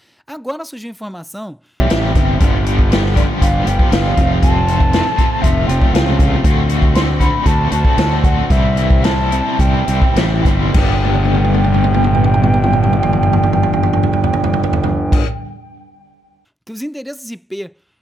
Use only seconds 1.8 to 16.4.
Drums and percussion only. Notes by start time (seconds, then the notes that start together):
1.90 snare, closed hi-hat
2.15 kick, closed hi-hat
2.40 kick, closed hi-hat
2.66 closed hi-hat
2.79 kick
2.92 snare, closed hi-hat
3.05 snare
3.17 kick, closed hi-hat
3.42 kick, closed hi-hat
3.67 closed hi-hat
3.79 kick
3.92 snare, closed hi-hat
4.17 kick, closed hi-hat
4.43 kick, closed hi-hat
4.68 closed hi-hat
4.80 kick
4.93 snare, closed hi-hat
5.18 kick, closed hi-hat
5.44 kick, closed hi-hat
5.69 closed hi-hat
5.82 kick
5.95 snare, closed hi-hat
6.19 kick, closed hi-hat
6.44 kick, closed hi-hat
6.69 closed hi-hat
6.82 kick
6.95 snare, closed hi-hat
7.20 kick, closed hi-hat
7.46 kick, closed hi-hat
7.72 closed hi-hat
7.85 kick
7.98 snare, closed hi-hat
8.24 kick, closed hi-hat
8.50 kick, closed hi-hat
8.77 closed hi-hat
8.90 kick
9.04 snare, closed hi-hat
9.32 closed hi-hat
9.59 kick, closed hi-hat
9.88 closed hi-hat
10.02 kick
10.16 snare, closed hi-hat
10.45 kick, closed hi-hat
10.74 kick, crash
11.04 high tom
11.15 high tom
11.25 high tom
11.35 high tom
11.44 high tom
11.54 high tom
11.64 high tom
11.74 high tom
11.84 high tom
11.94 high tom
12.04 mid tom
12.15 mid tom
12.24 mid tom
12.34 mid tom
12.43 mid tom
12.54 mid tom
12.64 mid tom
12.73 mid tom
12.83 mid tom
12.93 mid tom
13.03 mid tom
13.13 mid tom
13.23 mid tom
13.33 mid tom
13.43 mid tom
13.53 mid tom
13.63 mid tom
13.73 mid tom
13.83 mid tom
13.93 mid tom
14.03 floor tom
14.13 floor tom
14.24 floor tom
14.33 floor tom
14.44 floor tom
14.54 floor tom
14.64 floor tom
14.73 floor tom
14.83 floor tom
15.12 kick, crash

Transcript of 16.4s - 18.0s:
que os endereços IP